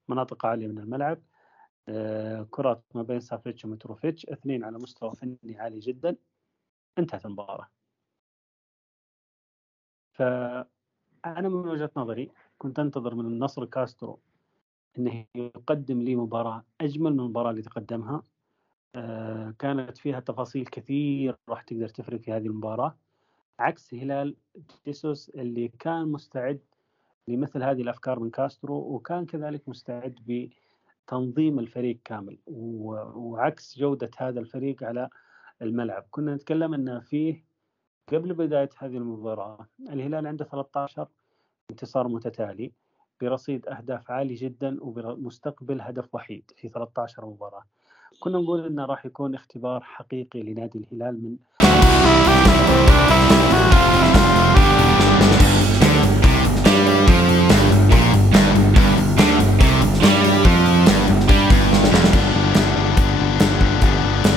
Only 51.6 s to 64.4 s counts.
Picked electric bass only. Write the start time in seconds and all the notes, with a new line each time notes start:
51.63 D2
51.82 C2
52.04 C2
52.26 C2
52.46 C2
52.69 C2
52.87 C2
53.09 C2
53.30 C2
53.51 A1
53.73 F1
53.93 F1
54.15 F1
54.34 F1
54.57 G1
54.77 E1
54.97 G1
55.18 G1
55.40 G1
55.61 G1
55.81 D2
56.02 G1
56.24 C2
56.45 G1
56.66 G2
57.08 F2
57.50 G1
57.71 G1
57.92 A#1
58.13 G1
58.33 G1
58.55 G1
58.77 G1
58.98 G1
59.18 D2
59.39 G1
59.61 C2
59.81 G1
60.02 G2
60.46 F2
60.88 G1
61.10 G1
61.30 G2
61.51 G1
61.93 F1
62.13 G1
62.35 G1
62.55 G1
62.76 G1
62.98 G1
63.20 G1
63.41 G1
63.61 G1
63.83 G1
64.04 G1
64.24 G1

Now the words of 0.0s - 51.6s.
مناطق عالية من الملعب آه، كرات ما بين سافيتش ومتروفيتش اثنين على مستوى فني عالي جدا. انتهت المباراة. فأنا من وجهة نظري كنت أنتظر من النصر كاسترو أنه يقدم لي مباراة أجمل من المباراة اللي تقدمها. آه، كانت فيها تفاصيل كثير راح تقدر تفرق في هذه المباراة. عكس هلال جيسوس اللي كان مستعد لمثل هذه الأفكار من كاسترو وكان كذلك مستعد بتنظيم الفريق كامل وعكس جودة هذا الفريق على الملعب. كنا نتكلم إن فيه قبل بداية هذه المباراة الهلال عنده 13 انتصار متتالي برصيد أهداف عالي جدا ومستقبل هدف وحيد في 13 مباراة. كنا نقول إنه راح يكون اختبار حقيقي لنادي الهلال من